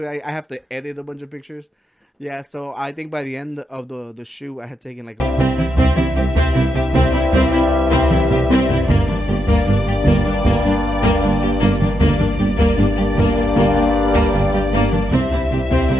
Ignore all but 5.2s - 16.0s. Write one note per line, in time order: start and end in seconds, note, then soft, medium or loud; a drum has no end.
5.20 5.77 C2 medium
5.20 5.61 G2 medium
5.20 5.61 G3 medium
5.20 5.60 C4 medium
5.20 5.28 C4 medium
5.20 5.60 E4 medium
5.20 5.77 E5 medium
5.38 5.46 C2 medium
5.38 5.46 C3 medium
5.38 5.56 C4 medium
5.38 5.57 C4 medium
5.57 5.66 C3 soft
5.57 5.66 C4 medium
5.57 5.65 E4 soft
5.57 taiko mid soft
5.77 5.85 C2 medium
5.77 8.90 C2 medium
5.77 8.85 G2 medium
5.77 5.85 C3 medium
5.77 8.85 G3 medium
5.77 8.85 C4 medium
5.77 5.95 C4 medium
5.77 5.96 C4 medium
5.77 8.85 E4 medium
5.77 8.85 E5 medium
5.77 taiko medium
5.96 6.04 C3 medium
5.96 6.06 C4 soft
5.96 6.04 E4 medium
5.96 taiko mid soft
6.16 6.24 C2 medium
6.16 6.24 C3 medium
6.16 6.25 C4 medium
6.16 6.23 G4 soft
6.35 6.43 C3 medium
6.35 6.54 C4 medium
6.35 taiko medium
6.55 6.63 C2 medium
6.55 6.63 C3 medium
6.55 6.64 C4 soft
6.55 6.63 E4 medium
6.74 6.82 C3 medium
6.74 6.83 C4 soft
6.74 6.82 G4 medium
6.94 7.02 C2 medium
6.94 7.02 C3 medium
6.94 7.12 C4 medium
6.94 taiko medium
7.13 7.21 C3 medium
7.13 7.22 C4 medium
7.13 7.21 E4 medium
7.32 7.40 C2 medium
7.32 7.41 C2 medium
7.32 7.41 C3 medium
7.32 7.51 C4 medium
7.32 taiko medium
7.52 7.61 C3 medium
7.52 7.61 C4 medium
7.52 7.60 E4 medium
7.91 7.99 C3 medium
7.91 8.09 C4 medium
7.91 8.10 C4 medium
7.91 taiko medium
8.11 8.19 C2 medium
8.11 8.19 C3 medium
8.11 8.19 C4 medium
8.11 8.19 E4 medium
8.11 taiko mid medium
8.31 8.38 C3 medium
8.31 8.38 C4 medium
8.31 8.39 G4 medium
8.31 taiko low-mid medium
8.50 8.58 C2 medium
8.50 8.58 C3 medium
8.50 8.68 C4 medium
8.50 taiko high medium
8.69 8.77 C3 medium
8.69 8.78 C4 medium
8.69 8.77 E4 medium
8.69 taiko low medium
8.88 11.99 G1 medium
8.88 8.97 G1 medium
8.88 11.96 G2 medium
8.88 8.97 G2 medium
8.88 11.96 G3 medium
8.88 11.96 A#3 medium
8.88 9.07 A#3 medium
8.88 11.96 D4 medium
8.88 11.99 D5 medium
8.88 taiko medium
9.08 9.16 G2 medium
9.08 9.17 A#3 soft
9.08 9.16 D4 medium
9.08 taiko mid soft
9.27 9.36 G1 medium
9.27 9.35 G2 medium
9.27 9.37 A#3 medium
9.27 9.35 G4 medium
9.47 9.55 G2 medium
9.47 9.65 A#3 medium
9.47 9.66 A#3 medium
9.47 taiko medium
9.67 9.75 G1 medium
9.67 9.75 G2 medium
9.67 9.75 A#3 medium
9.67 9.75 D4 medium
9.86 9.94 G2 medium
9.86 9.94 A#3 soft
9.86 9.94 G4 medium
10.06 10.14 G1 medium
10.06 10.13 G2 medium
10.06 10.24 A#3 medium
10.06 taiko medium
10.25 10.33 G2 medium
10.25 10.33 A#3 medium
10.25 10.34 D4 medium
10.45 10.53 G1 medium
10.45 10.53 G2 medium
10.45 10.63 A#3 medium
10.45 taiko medium
10.65 10.72 G2 medium
10.65 10.72 A#3 medium
10.65 10.72 D4 medium
11.03 11.11 G2 medium
11.03 11.21 A#3 medium
11.03 taiko medium
11.22 11.30 G1 medium
11.22 11.31 G1 medium
11.22 11.31 G2 medium
11.22 11.31 A#3 medium
11.22 11.30 D4 medium
11.42 11.50 G2 medium
11.42 11.51 A#3 medium
11.42 11.50 G4 medium
11.61 11.69 G1 medium
11.61 11.70 G1 medium
11.61 11.69 G2 medium
11.61 11.79 A#3 medium
11.61 11.80 A#3 medium
11.81 11.89 G2 medium
11.81 11.90 A#3 medium
11.81 11.89 D4 medium
11.81 taiko mid soft
12.00 15.14 G1 medium
12.00 12.08 G1 medium
12.00 12.09 G1 medium
12.00 12.08 G2 medium
12.00 14.95 G2 medium
12.00 14.95 G3 medium
12.00 12.18 A#3 medium
12.00 14.94 A#3 medium
12.00 12.19 A#3 medium
12.00 14.94 D4 medium
12.00 15.08 D5 medium
12.00 taiko medium
12.20 12.28 G2 medium
12.20 12.29 A#3 medium
12.20 12.27 D4 medium
12.20 taiko mid soft
12.39 12.47 G1 medium
12.39 12.47 G2 medium
12.39 12.48 A#3 soft
12.39 12.47 G4 soft
12.58 12.67 G2 medium
12.58 12.76 A#3 medium
12.58 12.78 A#3 medium
12.58 taiko medium
12.78 12.86 G1 medium
12.78 12.86 G2 medium
12.78 12.87 A#3 medium
12.78 12.86 D4 medium
12.97 13.05 G2 medium
12.97 13.06 A#3 soft
12.97 13.05 G4 soft
13.17 13.25 G1 medium
13.17 13.25 G2 medium
13.17 13.35 A#3 medium
13.17 13.36 A#3 medium
13.17 taiko medium
13.37 13.44 G2 medium
13.37 13.45 A#3 medium
13.37 13.44 D4 medium
13.55 13.64 G1 medium
13.55 13.64 G2 medium
13.55 13.74 A#3 medium
13.55 taiko medium
13.75 13.84 G2 medium
13.75 13.83 A#3 medium
13.75 13.83 D4 medium
14.14 14.23 G2 medium
14.14 14.33 A#3 medium
14.14 taiko medium
14.34 14.42 G1 medium
14.34 14.42 G2 medium
14.34 14.42 A#3 medium
14.34 14.42 D4 medium
14.53 14.62 G2 medium
14.53 14.61 A#3 medium
14.53 14.62 G4 medium
14.73 14.81 G1 medium
14.73 14.81 G2 medium
14.73 14.91 A#3 medium
14.73 14.92 A#3 medium
14.93 15.01 G2 medium
14.93 15.01 A#3 medium
14.93 15.01 D4 medium
14.93 taiko mid soft
15.11 15.99 C2 medium
15.11 15.20 C2 medium
15.11 15.99 G2 medium
15.11 15.20 C3 medium
15.11 15.99 G3 medium
15.11 15.99 C4 medium
15.11 15.31 C4 medium
15.11 15.99 E4 medium
15.11 15.99 E5 medium
15.11 taiko medium
15.32 15.39 C3 medium
15.32 15.40 C4 medium
15.32 15.40 E4 medium
15.51 15.59 C2 medium
15.51 15.60 C2 soft
15.51 15.59 C3 medium
15.51 15.60 C4 medium
15.51 15.60 G4 soft
15.71 15.78 C3 medium
15.71 15.89 C4 medium
15.71 taiko medium
15.90 15.98 C2 medium
15.90 15.98 C3 medium
15.90 15.98 C4 medium
15.90 15.99 E4 medium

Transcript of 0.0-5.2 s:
I, I have to edit a bunch of pictures. Yeah, so I think by the end of the the shoot, I had taken like